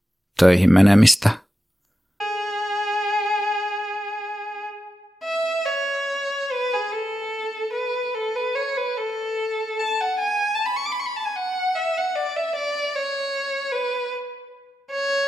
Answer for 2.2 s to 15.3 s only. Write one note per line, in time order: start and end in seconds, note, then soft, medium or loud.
2.20 4.64 G#4 medium
5.24 5.64 E5 medium
5.66 6.51 C#5 medium
6.52 6.72 B4 medium
6.73 6.93 G#4 medium
6.93 7.72 A4 medium
7.73 8.13 B4 medium
8.14 8.34 A4 medium
8.36 8.55 B4 medium
8.55 8.75 C#5 medium
8.77 8.96 B4 medium
8.98 9.78 A4 medium
9.79 9.98 A5 medium
10.00 10.19 F#5 medium
10.19 10.52 G#5 medium
10.54 10.67 A5 medium
10.66 10.76 B5 soft
10.76 10.85 C#6 soft
10.85 10.92 D6 soft
10.92 10.99 B5 soft
10.99 11.07 C#6 soft
11.06 11.15 B5 soft
11.16 11.25 A5 soft
11.25 11.35 G#5 soft
11.36 11.76 F#5 medium
11.76 11.96 E5 medium
11.97 12.16 F#5 medium
12.15 12.35 D5 medium
12.36 12.55 E5 medium
12.55 12.94 D5 medium
12.95 13.74 C#5 medium
13.72 14.11 B4 medium
14.91 15.28 C#5 medium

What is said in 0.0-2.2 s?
töihin menemistä.